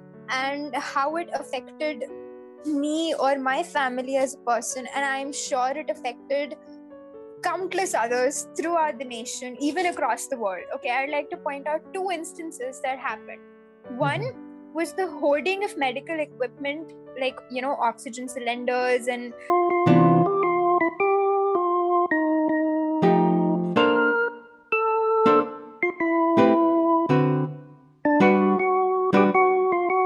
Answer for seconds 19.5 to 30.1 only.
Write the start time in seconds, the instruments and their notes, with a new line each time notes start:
Already playing: tonewheel organ F4
19.70 tonewheel organ F4
19.86 hollow-body jazz guitar C3 E3 B3 D4
20.26 tonewheel organ G4
20.43 tonewheel organ F4
20.81 tonewheel organ E4
21.00 tonewheel organ G4
21.55 tonewheel organ F4
22.11 tonewheel organ D#4
22.49 tonewheel organ D#4
23.02 hollow-body jazz guitar F3 A3 D#4 G4
23.76 hollow-body jazz guitar A#3 D4 A4 C5, tonewheel organ A#4
24.72 tonewheel organ A4
25.26 hollow-body jazz guitar A#3 D4 A4 C5
25.83 tonewheel organ F4
26.00 tonewheel organ E4
26.37 hollow-body jazz guitar A3 C4 G4 B4
27.09 hollow-body jazz guitar D3 C4 F#4 B4
28.05 tonewheel organ D4
28.20 hollow-body jazz guitar G3 D4 F#4 B4, tonewheel organ F#4
28.59 tonewheel organ F#4
29.13 hollow-body jazz guitar G3 D4 F#4 B4, tonewheel organ G4
29.35 tonewheel organ F#4
29.72 tonewheel organ F4
29.90 tonewheel organ F#4